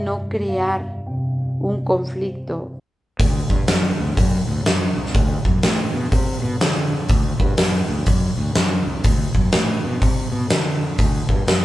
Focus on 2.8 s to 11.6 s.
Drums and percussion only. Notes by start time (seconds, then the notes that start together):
3.20 kick, open hi-hat
3.50 kick
3.68 snare, open hi-hat
4.17 kick, open hi-hat
4.66 snare, open hi-hat
5.06 snare
5.14 kick, open hi-hat
5.45 kick
5.63 snare, open hi-hat
6.12 kick, open hi-hat
6.61 snare, open hi-hat
7.08 kick, open hi-hat
7.40 kick
7.57 snare, open hi-hat
8.06 kick, open hi-hat
8.55 snare, open hi-hat
9.04 kick, open hi-hat
9.35 kick
9.52 snare, open hi-hat
10.02 kick, open hi-hat
10.50 snare, open hi-hat
10.98 kick, open hi-hat
11.29 kick
11.48 snare, open hi-hat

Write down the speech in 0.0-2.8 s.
no crear un conflicto